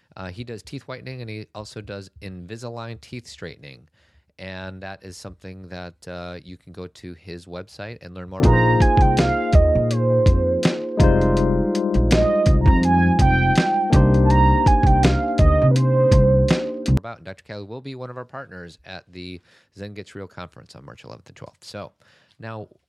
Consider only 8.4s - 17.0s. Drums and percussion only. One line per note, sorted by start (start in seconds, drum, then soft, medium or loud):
8.43 kick loud
8.43 closed hi-hat medium
8.80 kick medium
8.80 closed hi-hat medium
8.97 kick medium
8.97 closed hi-hat soft
9.17 snare loud
9.17 closed hi-hat medium
9.53 kick medium
9.53 closed hi-hat medium
9.91 closed hi-hat medium
10.26 kick medium
10.26 closed hi-hat medium
10.63 snare loud
10.63 closed hi-hat medium
11.00 kick loud
11.00 closed hi-hat medium
11.21 closed hi-hat soft
11.37 closed hi-hat medium
11.75 closed hi-hat medium
11.94 closed hi-hat soft
12.11 snare loud
12.11 closed hi-hat medium
12.46 kick medium
12.46 closed hi-hat medium
12.66 kick medium
12.83 closed hi-hat medium
13.19 kick medium
13.19 closed hi-hat medium
13.56 snare loud
13.56 closed hi-hat medium
13.93 kick loud
13.93 closed hi-hat medium
14.14 closed hi-hat soft
14.30 closed hi-hat medium
14.66 kick medium
14.66 closed hi-hat medium
14.83 kick medium
14.83 closed hi-hat soft
15.03 snare loud
15.03 closed hi-hat medium
15.38 kick medium
15.38 closed hi-hat medium
15.76 closed hi-hat medium
16.12 kick medium
16.12 closed hi-hat medium
16.48 snare loud
16.48 closed hi-hat medium
16.86 closed hi-hat medium